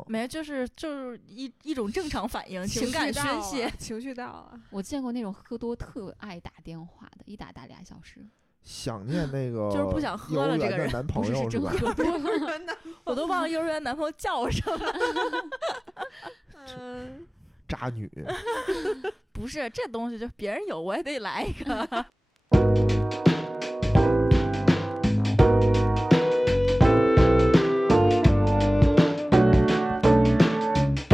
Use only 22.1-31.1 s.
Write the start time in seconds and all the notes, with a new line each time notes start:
22.52 G#1 B3 D#4 F#4 A#4, kick, closed hi-hat
22.76 closed hi-hat
22.89 closed hi-hat
23.11 closed hi-hat
23.26 snare, closed hi-hat
23.61 closed hi-hat
23.82 G#1, closed hi-hat
23.95 A1 C4 E4 G4 A#4, kick, closed hi-hat
24.03 B4
24.31 G1, kick, snare, closed hi-hat
24.53 closed hi-hat
24.67 snare, closed hi-hat
25.03 G#1, closed hi-hat
25.25 closed hi-hat
25.38 G#1 A#3 D#4 F#4 A#4, kick, closed hi-hat
25.45 B3
25.61 closed hi-hat
25.74 closed hi-hat
25.96 closed hi-hat
26.11 B4, snare, closed hi-hat
26.31 closed hi-hat
26.47 F#1, closed hi-hat
26.68 closed hi-hat
26.81 A1 C4 E4 G4 B4, kick, closed hi-hat
26.85 A4
27.05 muted upright bass stroke
27.17 B1 C4 E4 G4 B4, kick, snare, closed hi-hat
27.39 closed hi-hat
27.54 G4, snare, closed hi-hat
27.89 G1 A#3 D4 F4 A4, closed hi-hat
27.93 F4
28.11 closed hi-hat
28.23 G1 E4, kick, closed hi-hat
28.29 D4
28.47 closed hi-hat
28.60 closed hi-hat
28.82 kick, closed hi-hat
28.97 snare, closed hi-hat
29.18 closed hi-hat
29.32 B1 A3 D4 F#4 C#5, closed hi-hat
29.53 kick, closed hi-hat
29.68 snare, closed hi-hat
29.89 muted upright bass stroke
30.03 B1 A3 C#4 D4 A4, closed hi-hat
30.25 closed hi-hat
30.40 snare, closed hi-hat
30.61 closed hi-hat
30.75 C#2, closed hi-hat
30.97 closed hi-hat
31.10 A#3, closed hi-hat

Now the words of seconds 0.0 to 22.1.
没，就是就是一一种正常反应，情感宣泄。情绪到了。我见过那种喝多特爱打电话的，一打打俩小时，想念那个 就是不想喝了这个人不是是真朋友吧？喝多了。我都忘了幼儿园男朋友叫什么。嗯，渣女不是这东西，就别人有我也得来一个。